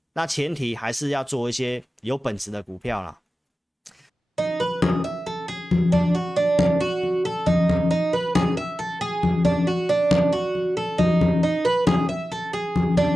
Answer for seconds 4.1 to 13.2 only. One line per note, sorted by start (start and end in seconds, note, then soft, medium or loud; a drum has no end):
4.38 4.60 D#4 medium
4.38 high conga soft
4.60 4.82 B4 medium
4.60 high conga soft
4.82 5.04 G#4 medium
4.82 high conga medium
5.04 5.26 E5 medium
5.04 high conga soft
5.26 5.48 A4 medium
5.26 high conga soft
5.48 5.91 G#4 medium
5.48 high conga soft
5.71 high conga medium
5.92 6.14 D4 medium
5.92 high conga medium
6.15 6.36 F#4 medium
6.15 high conga soft
6.36 6.79 D4 medium
6.36 high conga soft
6.59 high conga medium
6.80 7.23 F#4 medium
6.80 high conga soft
7.03 high conga soft
7.25 7.46 A4 medium
7.25 high conga soft
7.46 7.89 D#4 medium
7.46 high conga medium
7.69 high conga medium
7.91 8.12 D#4 medium
7.91 high conga soft
8.13 8.34 B4 medium
8.13 high conga soft
8.35 8.56 G#4 medium
8.35 high conga medium
8.57 8.78 E5 medium
8.57 high conga soft
8.79 9.00 A4 medium
8.79 high conga soft
9.01 9.44 G#4 medium
9.01 high conga soft
9.23 high conga medium
9.45 9.66 D4 medium
9.45 high conga medium
9.67 9.88 F#4 medium
9.67 high conga soft
9.89 10.32 D4 medium
9.89 high conga soft
10.11 high conga medium
10.32 10.76 F#4 medium
10.32 high conga soft
10.55 high conga soft
10.77 10.98 A4 medium
10.77 high conga soft
10.98 11.41 D#4 medium
10.98 high conga medium
11.21 high conga medium
11.43 11.65 D#4 medium
11.43 high conga soft
11.65 11.86 B4 medium
11.65 high conga soft
11.87 12.08 G#4 medium
11.87 high conga medium
12.09 12.30 E5 medium
12.09 high conga soft
12.32 12.53 A4 medium
12.32 high conga soft
12.53 12.96 G#4 medium
12.53 high conga soft
12.76 high conga medium
12.97 13.16 D4 medium
12.97 high conga medium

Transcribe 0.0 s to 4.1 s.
那前提还是要做一些有本质的股票啦。